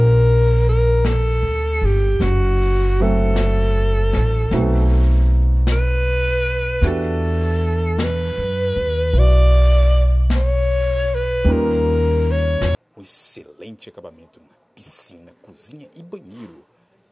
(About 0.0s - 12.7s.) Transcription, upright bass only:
0, 0, Header, 1, 2, 480
1, 0, Start_track
1, 0, Tempo, 1156069
1, 913, Time_signature, 4, 2, 24, 8
1, 5293, End_track
2, 0, Start_track
2, 0, Title_t, "Upright bass"
2, 0, Program_c, 0, 32
2, 0, Note_on_c, 0, 34, 68
2, 577, Note_off_c, 0, 34, 0
2, 591, Note_on_c, 0, 38, 49
2, 741, Note_off_c, 0, 38, 0
2, 754, Note_on_c, 0, 31, 57
2, 902, Note_off_c, 0, 31, 0
2, 913, Note_on_c, 0, 30, 66
2, 1705, Note_off_c, 0, 30, 0
2, 1723, Note_on_c, 0, 33, 51
2, 1864, Note_off_c, 0, 33, 0
2, 1873, Note_on_c, 0, 35, 67
2, 2818, Note_off_c, 0, 35, 0
2, 2829, Note_on_c, 0, 40, 67
2, 3457, Note_off_c, 0, 40, 0
2, 3479, Note_on_c, 0, 42, 49
2, 3627, Note_off_c, 0, 42, 0
2, 3637, Note_on_c, 0, 39, 51
2, 3787, Note_off_c, 0, 39, 0
2, 3792, Note_on_c, 0, 35, 68
2, 4739, Note_off_c, 0, 35, 0
2, 4753, Note_on_c, 0, 39, 71
2, 5218, Note_off_c, 0, 39, 0
2, 5235, Note_on_c, 0, 40, 63
2, 5293, Note_off_c, 0, 40, 0
2, 5293, End_track
0, 0, End_of_file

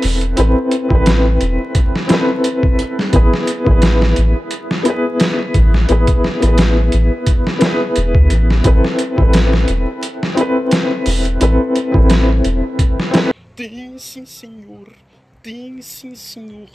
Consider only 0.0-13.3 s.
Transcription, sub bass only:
0, 0, Header, 1, 2, 480
1, 0, Start_track
1, 0, Key_signature, 0, "minor"
1, 0, Tempo, 689655
1, 261, Time_signature, 4, 2, 24, 8
1, 9267, End_track
2, 0, Start_track
2, 0, Title_t, "Sub bass"
2, 0, Program_c, 0, 38
2, 28, Note_on_c, 0, 28, 90
2, 239, Note_off_c, 0, 28, 0
2, 266, Note_on_c, 0, 33, 98
2, 380, Note_off_c, 0, 33, 0
2, 634, Note_on_c, 0, 33, 97
2, 961, Note_off_c, 0, 33, 0
2, 983, Note_on_c, 0, 28, 82
2, 1098, Note_off_c, 0, 28, 0
2, 2182, Note_on_c, 0, 33, 100
2, 2298, Note_off_c, 0, 33, 0
2, 2554, Note_on_c, 0, 33, 103
2, 2881, Note_off_c, 0, 33, 0
2, 2908, Note_on_c, 0, 33, 82
2, 3021, Note_off_c, 0, 33, 0
2, 3861, Note_on_c, 0, 33, 86
2, 4075, Note_off_c, 0, 33, 0
2, 4104, Note_on_c, 0, 33, 96
2, 4219, Note_off_c, 0, 33, 0
2, 4474, Note_on_c, 0, 33, 90
2, 4801, Note_off_c, 0, 33, 0
2, 4827, Note_on_c, 0, 33, 84
2, 4940, Note_off_c, 0, 33, 0
2, 5547, Note_on_c, 0, 28, 104
2, 5660, Note_off_c, 0, 28, 0
2, 5672, Note_on_c, 0, 38, 91
2, 5768, Note_off_c, 0, 38, 0
2, 5782, Note_on_c, 0, 33, 88
2, 5996, Note_off_c, 0, 33, 0
2, 6019, Note_on_c, 0, 33, 96
2, 6136, Note_off_c, 0, 33, 0
2, 6392, Note_on_c, 0, 33, 90
2, 6720, Note_off_c, 0, 33, 0
2, 6743, Note_on_c, 0, 28, 79
2, 6858, Note_off_c, 0, 28, 0
2, 7701, Note_on_c, 0, 28, 83
2, 7915, Note_off_c, 0, 28, 0
2, 7944, Note_on_c, 0, 33, 93
2, 8058, Note_off_c, 0, 33, 0
2, 8314, Note_on_c, 0, 33, 96
2, 8641, Note_off_c, 0, 33, 0
2, 8666, Note_on_c, 0, 28, 81
2, 8780, Note_off_c, 0, 28, 0
2, 9267, End_track
0, 0, End_of_file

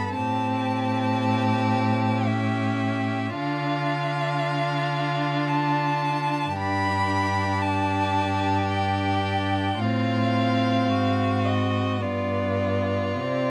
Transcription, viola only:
0, 0, Header, 1, 2, 480
1, 0, Start_track
1, 0, Tempo, 1067616
1, 71, Time_signature, 3, 2, 24, 8
1, 3911, Tempo, 1092896
1, 4871, Tempo, 1136364
1, 5351, Tempo, 1202405
1, 5941, End_track
2, 0, Start_track
2, 0, Title_t, "Viola"
2, 0, Program_c, 0, 41
2, 0, Note_on_c, 0, 59, 34
2, 52, Note_off_c, 0, 59, 0
2, 69, Note_on_c, 0, 60, 41
2, 1016, Note_on_c, 0, 61, 41
2, 1023, Note_off_c, 0, 60, 0
2, 1507, Note_off_c, 0, 61, 0
2, 1512, Note_on_c, 0, 62, 41
2, 2935, Note_off_c, 0, 62, 0
2, 2957, Note_on_c, 0, 62, 44
2, 4396, Note_on_c, 0, 60, 45
2, 4402, Note_off_c, 0, 62, 0
2, 5353, Note_off_c, 0, 60, 0
2, 5356, Note_on_c, 0, 59, 37
2, 5831, Note_on_c, 0, 60, 38
2, 5837, Note_off_c, 0, 59, 0
2, 5941, Note_off_c, 0, 60, 0
2, 5941, End_track
0, 0, End_of_file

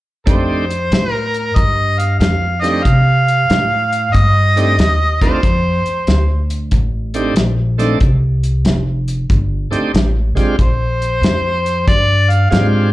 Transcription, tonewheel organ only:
0, 0, Header, 1, 2, 480
1, 0, Start_track
1, 0, Tempo, 645161
1, 199, Time_signature, 4, 2, 24, 8
1, 9616, End_track
2, 0, Start_track
2, 0, Title_t, "Tonewheel organ"
2, 0, Program_c, 0, 16
2, 191, Note_on_c, 0, 57, 60
2, 194, Note_on_c, 0, 60, 55
2, 196, Note_on_c, 0, 62, 58
2, 200, Note_on_c, 0, 63, 51
2, 202, Note_on_c, 0, 67, 67
2, 482, Note_off_c, 0, 57, 0
2, 483, Note_off_c, 0, 60, 0
2, 484, Note_off_c, 0, 62, 0
2, 486, Note_off_c, 0, 63, 0
2, 487, Note_off_c, 0, 67, 0
2, 1948, Note_on_c, 0, 57, 67
2, 1951, Note_on_c, 0, 60, 52
2, 1954, Note_on_c, 0, 62, 55
2, 1956, Note_on_c, 0, 63, 63
2, 1961, Note_on_c, 0, 67, 69
2, 2099, Note_off_c, 0, 57, 0
2, 2101, Note_off_c, 0, 60, 0
2, 2103, Note_off_c, 0, 62, 0
2, 2104, Note_off_c, 0, 63, 0
2, 2106, Note_off_c, 0, 67, 0
2, 3393, Note_on_c, 0, 57, 63
2, 3397, Note_on_c, 0, 60, 65
2, 3399, Note_on_c, 0, 62, 56
2, 3404, Note_on_c, 0, 63, 63
2, 3407, Note_on_c, 0, 67, 71
2, 3543, Note_off_c, 0, 57, 0
2, 3544, Note_off_c, 0, 60, 0
2, 3546, Note_off_c, 0, 62, 0
2, 3548, Note_off_c, 0, 63, 0
2, 3550, Note_off_c, 0, 67, 0
2, 3877, Note_on_c, 0, 57, 74
2, 3878, Note_on_c, 0, 60, 71
2, 3882, Note_on_c, 0, 63, 70
2, 3883, Note_on_c, 0, 62, 65
2, 3891, Note_on_c, 0, 65, 78
2, 4025, Note_off_c, 0, 57, 0
2, 4025, Note_off_c, 0, 60, 0
2, 4027, Note_off_c, 0, 63, 0
2, 4028, Note_off_c, 0, 62, 0
2, 4032, Note_off_c, 0, 65, 0
2, 5313, Note_on_c, 0, 57, 68
2, 5317, Note_on_c, 0, 60, 64
2, 5319, Note_on_c, 0, 62, 61
2, 5324, Note_on_c, 0, 63, 61
2, 5325, Note_on_c, 0, 67, 77
2, 5463, Note_off_c, 0, 57, 0
2, 5464, Note_off_c, 0, 60, 0
2, 5466, Note_off_c, 0, 62, 0
2, 5468, Note_off_c, 0, 63, 0
2, 5469, Note_off_c, 0, 67, 0
2, 5790, Note_on_c, 0, 57, 70
2, 5794, Note_on_c, 0, 60, 75
2, 5797, Note_on_c, 0, 62, 71
2, 5798, Note_on_c, 0, 63, 74
2, 5801, Note_on_c, 0, 69, 83
2, 5941, Note_off_c, 0, 57, 0
2, 5943, Note_off_c, 0, 60, 0
2, 5944, Note_off_c, 0, 62, 0
2, 5945, Note_off_c, 0, 63, 0
2, 5946, Note_off_c, 0, 69, 0
2, 7222, Note_on_c, 0, 57, 59
2, 7226, Note_on_c, 0, 60, 54
2, 7227, Note_on_c, 0, 62, 61
2, 7229, Note_on_c, 0, 63, 62
2, 7235, Note_on_c, 0, 67, 70
2, 7376, Note_off_c, 0, 57, 0
2, 7378, Note_off_c, 0, 60, 0
2, 7378, Note_off_c, 0, 62, 0
2, 7379, Note_off_c, 0, 63, 0
2, 7382, Note_off_c, 0, 67, 0
2, 7701, Note_on_c, 0, 56, 64
2, 7707, Note_on_c, 0, 60, 59
2, 7708, Note_on_c, 0, 62, 58
2, 7711, Note_on_c, 0, 65, 60
2, 7712, Note_on_c, 0, 67, 67
2, 7855, Note_off_c, 0, 56, 0
2, 7858, Note_off_c, 0, 60, 0
2, 7858, Note_off_c, 0, 62, 0
2, 7859, Note_off_c, 0, 65, 0
2, 7860, Note_off_c, 0, 67, 0
2, 9304, Note_on_c, 0, 56, 57
2, 9308, Note_on_c, 0, 60, 55
2, 9311, Note_on_c, 0, 62, 60
2, 9313, Note_on_c, 0, 65, 53
2, 9319, Note_on_c, 0, 67, 63
2, 9596, Note_off_c, 0, 56, 0
2, 9598, Note_off_c, 0, 60, 0
2, 9599, Note_off_c, 0, 62, 0
2, 9600, Note_off_c, 0, 65, 0
2, 9603, Note_off_c, 0, 67, 0
2, 9616, End_track
0, 0, End_of_file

